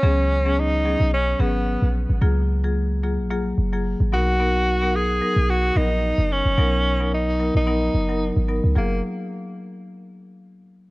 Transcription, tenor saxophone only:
X:1
M:4/4
L:1/16
Q:"Swing 16ths" 1/4=110
K:F#
V:1 name="Tenor saxophone"
C4 D4 C2 B,4 z2 | z12 z2 F2- | F4 G4 F2 D4 C2- | C4 D3 D6- D z2 |
A,2 z12 z2 |]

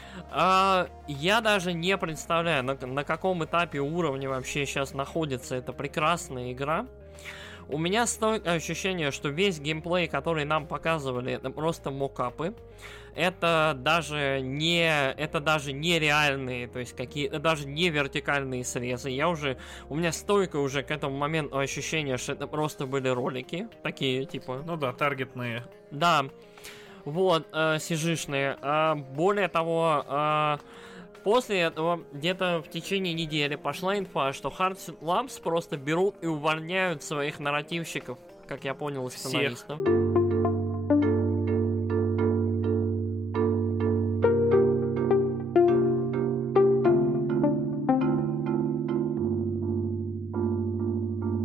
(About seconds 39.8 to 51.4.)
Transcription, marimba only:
X:1
M:4/4
L:1/16
Q:"Swing 16ths" 1/4=103
K:Gdor
V:1 name="Marimba"
[G,,B,DFA]3 [G,,B,DFA] z4 [G,,B,DFA]2 z [G,,B,DFA] z2 [G,,B,DFA]2 | [G,,B,DFA]3 [G,,B,DFA] z4 [G,,B,DFA]2 z [G,,B,DFA] z2 [C,B,DFG]2 | [C,B,DFG]3 [C,B,DFG] z4 [C,B,DFG]2 z [C,B,DFG] z2 [C,B,DFG]2 | [D,A,CFe]3 [D,A,CEF] z4 [D,A,CEF]2 z [D,A,CEF] z2 [D,A,CEF]2 |
[G,,A,B,DF]3 [G,,A,B,DF] z4 [G,,A,B,DF]2 z [G,,A,B,DF] z2 [G,,A,B,DF]2 |]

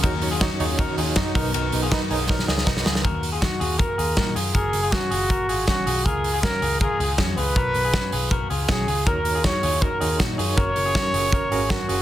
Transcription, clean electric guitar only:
X:1
M:4/4
L:1/16
Q:1/4=160
K:D#m
V:1 name="Clean electric guitar"
[FA]3 [EG] [DF]2 [EG]2 [FA]2 [EG]2 [DF]2 [FA]2 | [FA]3 [EG] [DF]2 [EG]2 [FA]2 [EG]2 [DF]2 [EG]2 | [FA]3 [EG] [DF]2 [EG]2 [FA]2 [EG]2 [DF]2 [EG]2 | [FA]3 [EG] [CF]2 [EG]2 [FA]2 [EG]2 [CF]2 [EG]2 |
[EA]3 [EG] [CF]2 [EG]2 [EA]2 [EG]2 [CF]2 [EG]2 | [FA]3 [EG] [CF]2 [EG]2 [FA]2 [EG]2 [CF]2 [EG]2 | [FA]3 [EG] [DF]2 [EG]2 [FA]2 [EG]2 [DF]2 [EG]2 | [FA]3 [EG] [CF]2 [EG]2 [FA]2 [EG]2 [CF]2 [EG]2 |]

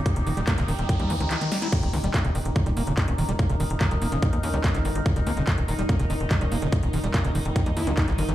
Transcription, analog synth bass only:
X:1
M:4/4
L:1/16
Q:1/4=144
K:Eb
V:1 name="Analog synth bass" clef=bass
z E,,, E,,, E,,, z E,,, E,,, E,,, z E,, E,, _D,, z4 | z E,,, _D,, E,,, z E,,, E,,, E,,, z E,,, E,,, E,,, z E,,, E,,, E,,, | z E,,, E,,, E,,, z E,,, E,,, E,,, z E,, E,, _D,, z G,,, G,,, G,,, | z E,,, _D,, E,,, z E,,, E,,, E,,, z E,,, E,,, E,,, z E,,, E,,, E,,, |
z E,,, E,,, E,,, z E,,, E,,, E,,, z E,, E,, _D,, z G,,, G,,, G,,, |]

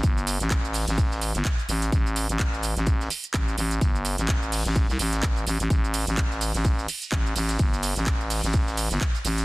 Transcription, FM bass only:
X:1
M:4/4
L:1/16
Q:"Swing 16ths" 1/4=127
K:Gdor
V:1 name="FM bass" clef=bass
G,,,3 A,,,4 A,,,4 G,,, z2 A,,,2 | A,,,3 A,,,4 A,,,3 z2 A,,,2 A,,,2 | G,,,3 A,,,4 A,,,2 C,, A,,,4 A,,, A,,, | A,,,3 A,,,4 A,,,3 z2 A,,,2 A,,,2 |
G,,,3 A,,,4 A,,,4 G,,, z2 A,,,2 |]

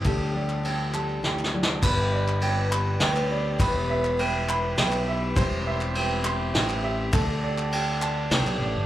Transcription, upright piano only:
X:1
M:3/4
L:1/8
Q:1/4=102
K:G
V:1 name="Upright piano"
A d g a g d | B d g b g d | B e g b g e | c e g c' g e |
A d g a g d |]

